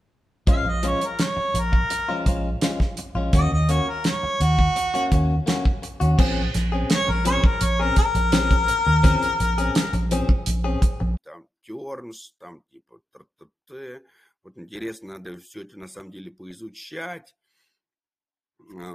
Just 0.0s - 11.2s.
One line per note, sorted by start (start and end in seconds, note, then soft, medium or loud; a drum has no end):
0.47 0.61 A#1 medium
0.47 0.65 F3 medium
0.47 0.65 G#3 medium
0.47 0.65 C#4 medium
0.47 0.64 F4 medium
0.47 0.70 F5 medium
0.47 kick medium
0.47 closed hi-hat medium
0.64 0.92 A#1 medium
0.64 0.88 D#5 medium
0.64 muted clean electric guitar stroke soft
0.83 1.01 F3 medium
0.83 1.01 G#3 medium
0.83 1.00 C#4 medium
0.83 1.00 F4 medium
0.83 1.07 C#5 medium
0.83 closed hi-hat soft
1.01 muted clean electric guitar stroke soft
1.01 closed hi-hat soft
1.05 1.24 A#4 medium
1.19 1.61 C#5 medium
1.19 snare medium
1.19 closed hi-hat medium
1.37 muted clean electric guitar stroke soft
1.37 muted fingered electric bass stroke soft
1.54 1.81 A#1 medium
1.54 muted clean electric guitar stroke soft
1.54 closed hi-hat medium
1.59 2.26 A#4 medium
1.72 muted clean electric guitar stroke soft
1.72 kick medium
1.90 muted clean electric guitar stroke soft
1.90 closed hi-hat medium
2.09 2.25 F3 medium
2.09 2.26 G#3 soft
2.09 2.27 C#4 soft
2.09 2.26 F4 medium
2.26 2.53 A#1 medium
2.26 2.48 F3 medium
2.26 2.48 G#3 medium
2.26 2.49 C#4 medium
2.26 2.49 F4 medium
2.26 kick medium
2.26 closed hi-hat soft
2.61 2.80 F3 medium
2.61 2.80 G#3 medium
2.61 2.80 C#4 medium
2.61 2.79 F4 medium
2.61 snare medium
2.61 closed hi-hat medium
2.80 muted clean electric guitar stroke soft
2.80 kick medium
2.80 snare soft
2.97 muted clean electric guitar stroke soft
2.97 closed hi-hat soft
3.15 3.28 A#1 medium
3.15 3.33 G#3 soft
3.15 3.33 C#4 soft
3.15 3.33 F4 medium
3.33 3.47 D#2 medium
3.33 3.52 A#3 medium
3.33 3.51 C#4 medium
3.33 3.51 F#4 medium
3.33 3.52 D#5 medium
3.33 kick loud
3.33 closed hi-hat medium
3.52 3.79 D#2 medium
3.52 3.72 D#5 medium
3.52 muted clean electric guitar stroke soft
3.69 3.87 A#3 medium
3.69 3.88 C#4 medium
3.69 3.86 F#4 medium
3.69 3.90 C#5 medium
3.69 closed hi-hat soft
3.88 4.09 A#4 medium
3.88 muted clean electric guitar stroke soft
4.04 4.43 C#5 medium
4.04 snare medium
4.04 closed hi-hat medium
4.23 muted clean electric guitar stroke soft
4.23 muted fingered electric bass stroke soft
4.40 4.67 D#2 medium
4.40 5.11 F#4 loud
4.40 muted clean electric guitar stroke soft
4.40 closed hi-hat medium
4.59 muted clean electric guitar stroke soft
4.59 kick medium
4.76 muted clean electric guitar stroke soft
4.76 closed hi-hat medium
4.94 5.10 A#3 soft
4.94 5.11 C#4 medium
4.94 5.12 F#4 medium
4.94 closed hi-hat soft
5.12 5.39 D#2 medium
5.12 5.33 A#3 medium
5.12 5.34 C#4 medium
5.12 5.35 F#4 medium
5.12 kick medium
5.12 closed hi-hat medium
5.46 5.65 A#3 medium
5.46 5.65 C#4 medium
5.46 5.64 F#4 medium
5.46 snare medium
5.46 closed hi-hat medium
5.65 muted clean electric guitar stroke soft
5.65 kick medium
5.82 muted clean electric guitar stroke soft
5.82 closed hi-hat soft
6.00 6.14 D#2 medium
6.00 6.18 C#4 soft
6.00 6.18 F#4 medium
6.00 closed hi-hat soft
6.18 6.46 A#1 loud
6.18 6.40 F3 medium
6.18 6.41 C4 medium
6.18 6.41 C#4 medium
6.18 6.41 G#4 loud
6.18 kick loud
6.18 crash medium
6.54 6.82 A#1 medium
6.54 muted clean electric guitar stroke soft
6.54 snare soft
6.54 closed hi-hat medium
6.72 6.90 C4 soft
6.72 6.90 C#4 soft
6.72 6.90 G#4 medium
6.90 7.11 C#5 loud
6.90 muted clean electric guitar stroke soft
6.90 snare loud
6.90 closed hi-hat medium
7.08 7.35 A#1 medium
7.08 7.26 A#4 medium
7.08 muted clean electric guitar stroke soft
7.25 7.44 F3 medium
7.25 7.44 C4 medium
7.25 7.44 C#4 medium
7.25 7.43 G#4 medium
7.25 7.47 C#5 medium
7.25 closed hi-hat medium
7.44 7.64 A#4 medium
7.44 muted clean electric guitar stroke soft
7.44 kick medium
7.61 7.88 A#1 medium
7.61 7.82 C#5 medium
7.61 closed hi-hat medium
7.80 7.97 C4 soft
7.80 7.97 C#4 soft
7.80 7.97 G#4 soft
7.80 7.97 A#4 medium
7.96 10.07 A#4 loud
7.96 muted clean electric guitar stroke soft
7.96 kick medium
7.96 closed hi-hat medium
8.15 8.68 A#1 medium
8.15 muted clean electric guitar stroke soft
8.15 closed hi-hat soft
8.32 8.54 F3 medium
8.32 8.55 C4 medium
8.32 8.55 C#4 medium
8.32 8.55 G#4 medium
8.32 snare loud
8.32 closed hi-hat medium
8.51 kick medium
8.51 closed hi-hat soft
8.68 muted clean electric guitar stroke soft
8.68 closed hi-hat medium
8.87 9.13 D#2 medium
8.87 muted clean electric guitar stroke medium
9.03 9.25 F3 medium
9.03 9.26 C4 medium
9.03 9.26 C#4 medium
9.03 9.26 G#4 medium
9.03 kick loud
9.03 closed hi-hat medium
9.23 closed hi-hat soft
9.40 9.67 A#1 medium
9.40 muted clean electric guitar stroke soft
9.40 closed hi-hat medium
9.58 9.75 C4 soft
9.58 9.76 C#4 soft
9.58 9.75 G#4 medium
9.58 closed hi-hat soft
9.75 muted clean electric guitar stroke soft
9.75 snare loud
9.75 closed hi-hat medium
9.93 10.20 A#1 medium
9.93 muted clean electric guitar stroke soft
9.93 closed hi-hat soft
10.11 10.29 F3 medium
10.11 10.29 C4 medium
10.11 10.29 C#4 medium
10.11 10.28 G#4 medium
10.11 closed hi-hat medium
10.29 muted clean electric guitar stroke soft
10.29 kick medium
10.46 10.74 A#1 medium
10.46 closed hi-hat medium
10.64 10.81 C4 soft
10.64 10.81 C#4 medium
10.64 10.82 G#4 medium
10.82 muted clean electric guitar stroke soft
10.82 kick medium
10.82 closed hi-hat medium
11.00 11.18 A#1 medium
11.00 muted clean electric guitar stroke medium